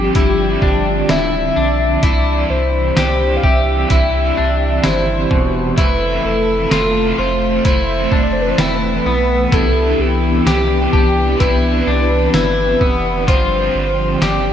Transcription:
Already playing: overdriven electric guitar D3 F3 C4 D4, string machine F3 G3 D4 G4, clean electric guitar G4, soft synth lead G4
0.13 sub bass G1, overdriven electric guitar D3 F3, clean electric guitar E4, string machine G4, kick, closed hi-hat
0.20 overdriven electric guitar C4 D4
0.62 sub bass G1, clean electric guitar D4, kick
1.09 sub bass D1, clean electric guitar E4, soft synth lead E5, snare, closed hi-hat
1.56 sub bass B1, clean electric guitar D4
2.03 sub bass C2, overdriven electric guitar C3 E3 D4, string machine E3 G3 G4, clean electric guitar E4, soft synth lead D5, kick, closed hi-hat
2.50 sub bass C2, soft synth lead C5
2.95 sub bass C2, overdriven electric guitar C3 E3, clean electric guitar G4, snare, closed hi-hat, tambourine
3.00 overdriven electric guitar D4
3.37 soft synth lead F5
3.43 sub bass C2, clean electric guitar G4, soft synth lead E5, kick
3.88 sub bass C2, overdriven electric guitar C3 E3, clean electric guitar E4, soft synth lead E5, kick, closed hi-hat
3.96 overdriven electric guitar D4
4.37 sub bass C2, clean electric guitar D4
4.84 sub bass G1, clean electric guitar E4, soft synth lead C5, snare, closed hi-hat, tambourine
5.31 sub bass E1, clean electric guitar B2, kick
5.77 sub bass F1, overdriven electric guitar F2 C3 E3 A3 C4, string machine A3 A4 E5, clean electric guitar E4, soft synth lead B4, celesta E5, kick, closed hi-hat
6.24 sub bass F1, soft synth lead A4
6.69 sub bass F1, overdriven electric guitar C3 A3, clean electric guitar F4, snare, closed hi-hat, tambourine
6.74 overdriven electric guitar C4
7.18 sub bass F1, clean electric guitar F4, soft synth lead C5
7.65 sub bass F1, overdriven electric guitar E3 A3, clean electric guitar E4, string machine A4, soft synth lead C5, kick, closed hi-hat
7.71 overdriven electric guitar C4
8.12 sub bass F1, clean electric guitar D4, kick
8.23 soft synth lead D5
8.32 soft synth lead C5
8.41 soft synth lead B4
8.50 soft synth lead C5
8.58 sub bass E1, clean electric guitar E4, soft synth lead B4, celesta G5, snare, closed hi-hat, tambourine
9.05 sub bass B1, clean electric guitar B3
9.52 sub bass C2, overdriven electric guitar C3 E3 B3 D4, string machine E3 B3 D4 G4, clean electric guitar E4, soft synth lead A4, kick, closed hi-hat
9.99 sub bass C2, soft synth lead G4
10.45 sub bass C2, overdriven electric guitar C3 E3 B3 D4, clean electric guitar G4, snare, closed hi-hat, tambourine
10.93 sub bass C2, clean electric guitar G4, celesta A5, kick
11.37 sub bass C2, overdriven electric guitar C3 E3, clean electric guitar E4, soft synth lead B4, kick, closed hi-hat
11.43 overdriven electric guitar B3 D4
11.87 sub bass C2, clean electric guitar D4
12.34 sub bass G1, clean electric guitar E4, soft synth lead B4, snare, closed hi-hat, tambourine
12.81 sub bass F1, clean electric guitar B3, celesta E6, kick
13.27 sub bass G1, overdriven electric guitar G2 D3 F3 C4 D4, string machine D3 F3 G3, clean electric guitar F4, soft synth lead C5, kick, closed hi-hat
13.75 sub bass G1
14.21 sub bass G1, overdriven electric guitar D3 F3 C4, clean electric guitar G4, soft synth lead D5, snare, closed hi-hat, tambourine
14.25 overdriven electric guitar D4

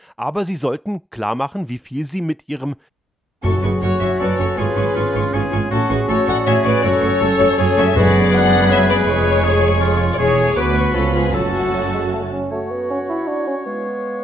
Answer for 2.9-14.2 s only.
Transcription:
3.43 double bass section F#1, cello section F#2, timpani F#2, viola section C#4 F#4, bassoon C#4, french horn section C#4 F#4, flute F#4, clarinet F#4, violin section A4 C#6
3.62 double bass section F#1, cello section F#2, viola section C#4 F#4, flute G#4, violin section B4 C#6
3.81 double bass section F#1, cello section F#2, viola section C#4 F#4, oboe F#4, flute A4, violin section C#5 C#6
4.00 double bass section F#1, cello section F#2, viola section C#4 F#4, flute C#5, violin section E5 C#6
4.19 double bass section F#1, cello section F#2, viola section C#4 F#4, oboe A4, flute B4, violin section D5 C#6
4.38 double bass section F#1, cello section F#2, viola section C#4 F#4, flute A4, violin section C#5 C#6
4.57 double bass section G#1, cello section G#2, viola section C#4 F4, clarinet F4, french horn section F4, oboe G#4, flute G#4, violin section B4 C#6
4.76 double bass section G#1, cello section G#2, viola section C#4 F4, violin section C#6
4.95 double bass section G#1, cello section G#2, viola section C#4 F4, oboe F4, violin section C#6
5.15 double bass section G#1, cello section G#2, viola section C#4 F4, violin section C#6
5.33 double bass section G#1, cello section G#2, viola section C#4 F4, oboe G#4, violin section C#6
5.52 double bass section G#1, cello section G#2, viola section C#4 F4, violin section C#6
5.71 double bass section A1, cello section A2, viola section C#4 F#4, bassoon C#4, french horn section C#4 F#4, oboe F#4, flute F#4, clarinet F#4, violin section A4 C#6
5.90 double bass section A1, cello section A2, viola section C#4 F#4, flute G#4, violin section B4 C#6
6.09 double bass section A1, cello section A2, viola section C#4 F#4, oboe A4, flute A4, violin section C#5 C#6
6.27 double bass section A1, cello section A2, viola section C#4 F#4, flute D5, violin section F#5 C#6
6.45 double bass section A1, cello section A2, viola section C#4 F#4, oboe G#4, flute C#5, violin section E5 C#6
6.64 double bass section A1, cello section A2, viola section C#4 F#4, flute B4, violin section D5 C#6
6.83 double bass section F#1, cello section F#2, viola section A3 F#4, oboe F#4, clarinet A4, flute A4, french horn section A4, violin section C#5 C#6
7.02 double bass section F#1, cello section F#2, viola section A3 F#4, violin section C#6
7.21 double bass section F#1, cello section F#2, viola section A3 F#4, oboe A4, violin section C#6
7.39 double bass section F#1, cello section F#2, viola section A3 F#4, violin section C#6
7.58 double bass section F#1, cello section F#2, viola section A3 F#4, oboe G#4, violin section C#6
7.77 double bass section F#1, cello section F#2, viola section A3 F#4, flute C#5, violin section E5 C#6
7.95 double bass section F#1, timpani F#2, cello section F#2, viola section G#3 G#4, french horn section B3 G#4, bassoon B3, oboe F#4, clarinet G#4, flute B4, violin section D5 B5
8.32 viola section G#3 G#4, oboe D4, flute D5, violin section F#5 B5
8.70 oboe B4, flute C#5, violin section E5
8.89 flute B4, violin section D5
9.06 double bass section F1, cello section F2, bassoon G#3, french horn section G#3, viola section G#3 G#4, flute G#4, violin section C#5 C#6
9.44 oboe G#4
9.81 oboe F4
10.12 violin section D5
10.18 double bass section E1, cello section E2, french horn section G#3 G#4, viola section G#3 G#4, oboe G#4, clarinet G#4, flute G#4, violin section C#5 C#6
10.37 french horn section A3
10.56 double bass section D2, cello section D2, bassoon F#3, viola section B3 F#4, french horn section B3 F#4, flute F#4, oboe B4, clarinet B4, violin section B4 D6
10.76 violin section C#6
10.94 cello section C#2, double bass section C#2, bassoon F3, french horn section B3 F4, viola section C#4 F4, flute F#4, violin section A4 B5
11.14 flute F4, violin section G#4
11.33 double bass section F#1, cello section F#2, bassoon F#3, french horn section A3 F#4, flute C#4, viola section C#4 F#4, violin section F#4 A5, oboe A4, clarinet A4
11.74 bassoon F#3
11.93 bassoon G#3
12.13 bassoon A3
12.32 bassoon C#4
12.51 bassoon A3, clarinet F#4, oboe C#5, flute F#5
12.71 bassoon B3
12.90 bassoon C#4
13.09 bassoon E4
13.28 bassoon D4
13.47 bassoon C#4
13.66 clarinet G#3, bassoon B3, flute F5

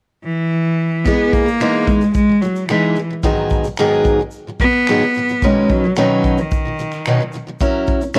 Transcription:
0.24 cello E3
1.04 steel-string acoustic guitar E3 G#3 B3 D#4 G#4, cello B3, kick, shaker
1.32 cello A#3, kick, shaker
1.46 steel-string acoustic guitar E3 G#3, shaker
1.60 steel-string acoustic guitar E3 G#3 B3 D#4 G#4, finger snap, shaker
1.87 cello G#3, kick, shaker
2.01 steel-string acoustic guitar E3 G#3, shaker
2.14 cello G#3, kick, shaker
2.29 steel-string acoustic guitar E3 G#3
2.41 steel-string acoustic guitar E3 G#3, cello F#3, shaker
2.56 shaker
2.69 cello E3, steel-string acoustic guitar E3 G#3 B3 D#4 G#4, finger snap, shaker
2.96 steel-string acoustic guitar E3 G#3, shaker
3.10 steel-string acoustic guitar E3 G#3
3.23 steel-string acoustic guitar G#2 D#3 F#3 B3 D#4 G#4, kick, shaker
3.50 kick, shaker
3.64 steel-string acoustic guitar G#2 D#3 F#3, shaker
3.77 steel-string acoustic guitar G#2 D#3 F#3 B3 D#4 G#4, finger snap, shaker
4.04 kick, shaker
4.19 steel-string acoustic guitar G#2 D#3
4.31 shaker
4.47 steel-string acoustic guitar G#2 D#3 F#3
4.60 steel-string acoustic guitar G#2 D#3 F#3, cello B3, kick, shaker
4.73 finger snap
4.87 steel-string acoustic guitar G#2 D#3 F#3 B3 D#4 G#4, finger snap, shaker
5.03 steel-string acoustic guitar G#2 D#3 F#3
5.14 steel-string acoustic guitar G#2 D#3, shaker
5.19 steel-string acoustic guitar F#3
5.29 steel-string acoustic guitar G#2 D#3 F#3, shaker
5.42 steel-string acoustic guitar B2 D#3 F#3 C#4 D#4 B4, cello G#3, kick, shaker
5.69 cello F#3, kick, shaker
5.84 steel-string acoustic guitar B2 D#3 F#3
5.96 steel-string acoustic guitar B2 D#3 F#3 C#4 D#4 B4, cello F#3, finger snap, shaker
6.24 kick, shaker
6.38 steel-string acoustic guitar B2 D#3, cello D#3, shaker
6.51 kick, shaker
6.65 steel-string acoustic guitar B2 D#3 F#3
6.79 steel-string acoustic guitar B2 D#3 F#3, shaker
6.92 finger snap, shaker
7.06 steel-string acoustic guitar B2 D#3 F#3 C#4 D#4 B4, finger snap, shaker
7.20 steel-string acoustic guitar B2 D#3 F#3
7.32 steel-string acoustic guitar B2 D#3, shaker
7.36 steel-string acoustic guitar F#3
7.47 steel-string acoustic guitar B2 D#3 F#3
7.60 steel-string acoustic guitar F#3 C#4 E4 A#4, kick, shaker
7.87 kick, shaker
8.01 steel-string acoustic guitar F#3 C#4, shaker
8.14 steel-string acoustic guitar F#3 C#4, finger snap, shaker

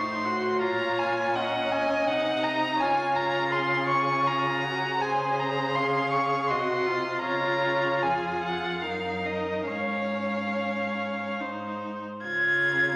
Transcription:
Already playing: cello A2, viola D#4, violin C5 C6
0.25 viola F#4
0.60 cello A#2, viola F4, violin C#5 A#5
0.99 violin G#5
1.35 viola C#4, violin D#5 F#5
1.71 violin G#5
2.08 cello C3, viola D#4, violin F#5
2.43 violin A#5
2.78 cello C#3, violin C#5 G#5
2.82 viola F4
3.16 violin A#5
3.49 violin G#4 C6
3.89 violin C#6
4.26 viola F4, violin A#5
4.64 viola F#4
4.99 cello C#3, viola G#4, violin C5 G#5
5.39 violin A#5
5.75 viola G#4, violin F5 C6
6.11 violin C#6
6.47 cello C3, viola F#4, violin D#5 C6
6.87 viola F4
7.22 cello C#3, violin C#5 A#5
8.02 cello F2, violin G#4 G#5
8.44 violin F#5
8.82 cello F#2, viola D#4, violin A#4 F5
9.26 violin D#5
9.68 cello G#2, viola C#4, violin C#5 F5
11.40 cello G#2, viola D#4, violin C5
12.24 cello C#3, viola F4, violin G#6

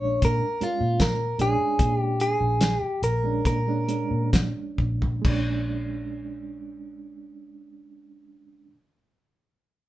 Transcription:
Already playing: fingered electric bass A#1, reed electric piano G#3 C#4 D4, clean electric guitar C#5
0.22 fingered electric bass A#2, clean electric guitar A#4, kick, closed hi-hat
0.61 reed electric piano G#3 C#4 F4, clean electric guitar F4, muted fingered electric bass stroke, closed hi-hat
0.81 fingered electric bass A#2
1.00 clean electric guitar A#4, kick, snare, closed hi-hat, tambourine
1.39 fingered electric bass A#1, reed electric piano G#3 C#4 D4, clean electric guitar G#4, closed hi-hat
1.79 fingered electric bass A#2, kick, closed hi-hat
1.99 clean electric guitar G4
2.20 clean electric guitar G#4, closed hi-hat
2.41 fingered electric bass A#1
2.61 snare, closed hi-hat, tambourine
2.80 clean electric guitar G4, muted fingered electric bass stroke
3.02 fingered electric bass A#1, clean electric guitar A#4, closed hi-hat
3.24 reed electric piano G#3 C#4 D4
3.45 fingered electric bass A#2, clean electric guitar A#4, kick, closed hi-hat
3.67 reed electric piano G#3 C#4 D4
3.88 reed electric piano G#3 C#4 D4, closed hi-hat
4.11 fingered electric bass A#2
4.33 kick, snare, closed hi-hat, tambourine
4.78 fingered electric bass A#1, kick
5.02 floor tom
5.21 fingered electric bass A#1, reed electric piano G#3 C#4, kick, crash
5.28 reed electric piano D4

